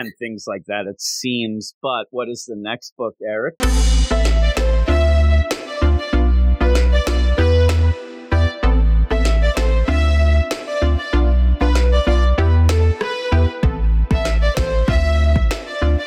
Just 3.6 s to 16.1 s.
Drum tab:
CC |x---------------|----------------|----------------|----------------|
SD |----o-o-----o---|----o-o---o-----|----o-o-----o---|----o-----o-r---|
BD |----------------|----------------|----------------|----------------|

CC |----------------|
SD |----o-o-----o---|
BD |o--o--o-o--o----|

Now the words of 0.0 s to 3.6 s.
And things like that, it seems. But what is the next book, Eric?